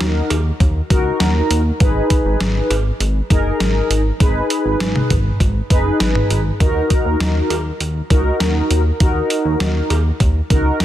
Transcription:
Already playing: D#4 F#4 A#4
0.00 D#2, snare, closed hi-hat
0.30 D#2, closed hi-hat, cowbell
0.60 D#2, kick, closed hi-hat
0.90 C#2 D#4 F#4 A#4, kick, closed hi-hat
1.20 D#2, snare, closed hi-hat
1.50 D#2, closed hi-hat
1.80 G#1 D#4 G#4 B4, kick, closed hi-hat
2.10 kick, closed hi-hat
2.25 G#1
2.40 G#1, snare, closed hi-hat
2.70 G#1, closed hi-hat, cowbell
3.00 G#1, closed hi-hat
3.30 F#1 D#4 G#4 A#4, kick, closed hi-hat
3.60 G#1, snare, closed hi-hat
3.90 G#1, closed hi-hat
4.20 G#1 D#4 G#4 B4, kick, closed hi-hat
4.50 closed hi-hat
4.65 G#1
4.80 G#1, snare, closed hi-hat
4.96 mid tom
5.10 G#1, kick, closed hi-hat, mid tom
5.40 G#1, kick, closed hi-hat
5.70 F#1 D#4 G#4 B4, kick, closed hi-hat
6.00 G#1, snare, closed hi-hat
6.15 mid tom
6.30 G#1, closed hi-hat
6.60 D#2 D#4 F#4 A#4, kick, closed hi-hat
6.90 kick, closed hi-hat
7.05 D#2
7.20 D#2, snare, closed hi-hat
7.50 D#2, closed hi-hat, cowbell
7.80 D#2, closed hi-hat
8.10 C#2 D#4 F#4 A#4, kick, closed hi-hat
8.40 D#2, snare, closed hi-hat
8.70 D#2, closed hi-hat
9.00 D#2 D#4 F#4 A#4, kick, closed hi-hat
9.30 closed hi-hat
9.45 D#2
9.60 D#2, snare, closed hi-hat
9.90 D#2, closed hi-hat, cowbell
10.20 D#2, kick, closed hi-hat
10.50 C#2 D#4 F#4 A#4, kick, closed hi-hat
10.80 D#2, snare, closed hi-hat

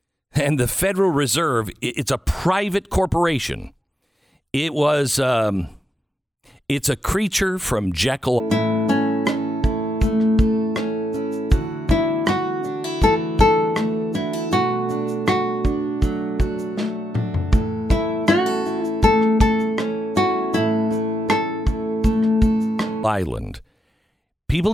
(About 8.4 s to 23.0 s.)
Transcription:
Already playing: A3 C#4 E4 A4
8.50 A2 E3 E4 A4, shaker
8.88 A3 C#4 E4, shaker
9.26 C#4 A4, cross-stick, shaker
9.63 A3 E4, kick, shaker
10.01 E3 A3, kick, shaker
10.20 cross-stick
10.38 A3 A4, kick, shaker
10.76 E3 C#4, cross-stick, shaker
11.13 C#4 E4, shaker
11.32 shaker
11.51 D3 E3 F#4, kick, shaker
11.89 D4 E4, kick, shaker
12.26 F#4, cross-stick, shaker
12.64 D4, shaker
12.84 E4
13.02 E3 A3 A4, kick, shaker
13.39 D4 F#4 A4, kick, shaker
13.76 A3, cross-stick, shaker
14.14 D4 E4 F#4, shaker
14.33 E4
14.51 B2 A3 F#4, shaker
14.89 D4, shaker
15.08 shaker
15.27 F#4, cross-stick, shaker
15.65 D4, kick, shaker
16.02 F#3 A3, kick, shaker
16.39 D4 F#4, kick, shaker
16.59 shaker
16.77 A3, snare
17.14 D4 F#4, mid tom
17.34 floor tom
17.52 A2 E3 A4, kick, shaker
17.89 A3 E4, kick, shaker
18.27 C#4 F#4 G4, cross-stick, shaker
18.46 A4
18.65 A3 E4, shaker
18.85 E4, shaker
19.02 E3 A3 A4, kick, shaker
19.21 cross-stick
19.40 A3 A4, kick, shaker
19.60 shaker
19.78 E3 C#4, cross-stick, shaker
20.15 C#4 E4 F#4, shaker
20.53 A2 E3 E4 A4, shaker
20.90 A3 E4, shaker
21.29 C#4 A4, cross-stick, shaker
21.67 A3 E4, kick, shaker
22.04 E3 A3, kick, shaker
22.23 cross-stick
22.42 A3 A4, kick, shaker
22.61 shaker
22.79 E3 C#4, cross-stick, shaker

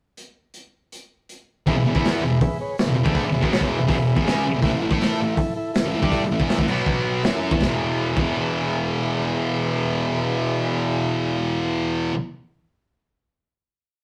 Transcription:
0.17 closed hi-hat
0.54 closed hi-hat
0.92 closed hi-hat
1.29 closed hi-hat
1.67 E2 B2 G#4 B4 E5, kick, open hi-hat
1.77 E2 B2
1.85 E2 B2 G#4 B4 E5
1.95 E3 B3 E4, kick
2.03 G#4 B4 E5, snare, open hi-hat
2.22 E2 B2 G#4 B4 E5
2.41 G#4 B4 E5, kick, open hi-hat
2.60 G#4 B4 C#5
2.78 G#4 B4 E5, snare, open hi-hat
2.88 E2 B2
2.95 E2 B2 G#4 B4 E5
3.04 D3 A3 D4, kick
3.14 G#4 B4 E5, kick, open hi-hat
3.24 muted distorted electric guitar stroke
3.32 E2 B2 G#4 B4 E5
3.41 B2 F#3 B3, kick
3.51 G#4 B4 C#5, snare, open hi-hat
3.59 E2 B2 E3, kick
3.67 G#4 B4 E5
3.79 E2 B2
3.86 B2 F#3 G#4 B4 E5, kick, open hi-hat
3.98 E2 B2
4.06 G#4 B4 E5
4.16 E2 B2, kick
4.25 C#3 G#3 C#4 G#4 B4 E5, snare, open hi-hat
4.43 G#4 B4 E5, muted distorted electric guitar stroke
4.54 E2 B2
4.62 A2 E3 E4 A4 E5, kick, open hi-hat
4.73 A2 E3
4.79 A2 E3 E4 A4 F#5
4.91 A3 E4 A4, kick
4.98 E4 A4 E5, open hi-hat
5.02 snare
5.16 A2 E4 A4 E5
5.20 E3
5.36 E4 A4 E5, kick, open hi-hat
5.56 E4 A4 E5
5.73 E4 A4 E5, snare, open hi-hat
5.85 A2 E3
5.92 A2 E3 E4 A4 E5
6.02 G3 D4 G4, kick
6.11 E4 A4 E5, kick, open hi-hat
6.23 muted distorted electric guitar stroke
6.28 A2 E3 E4 A4 E5
6.40 E3 B3 E4, kick
6.48 E4 A4 E5, snare, open hi-hat
6.58 A2 E3, kick
6.66 B2 F#3 F#4 B4 F#5, crash
6.71 B3
6.86 kick
7.04 F#4 B4 F#5
7.23 F#3 C#4 E4 F#4 A4 E5, snare, open hi-hat
7.41 E4 A4 E5
7.51 E3 B3, kick
7.60 E2 G#4 B4 E5, kick, snare
7.65 B2 E3
8.17 E2 B2, kick, crash
8.21 E3

